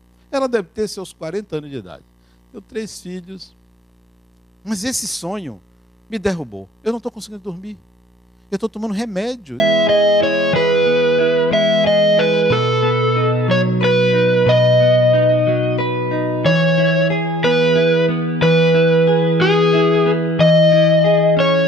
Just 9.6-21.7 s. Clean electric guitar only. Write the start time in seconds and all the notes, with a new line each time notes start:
Already playing: E3 G#3 B3 E4 G#4
9.87 G#4
10.20 E4
10.53 E3 G#4
10.86 B3
11.19 E4
11.51 G#3
11.84 G#4
12.17 E4
12.50 B2 B4
12.83 B3
13.16 D#4
13.48 F#3
13.81 B4
14.13 D#4
14.46 B2 B4
14.80 B3
15.13 D#4
15.47 F#3
15.78 B4
16.11 D#4
16.45 E3
16.78 E4
17.10 G#4
17.43 B3
17.76 E4
18.09 B3
18.42 E3
18.74 E4
19.07 G#4
19.40 B3
19.73 E4
20.06 B3
20.39 E3
20.72 E4
21.04 G#4
21.37 C#4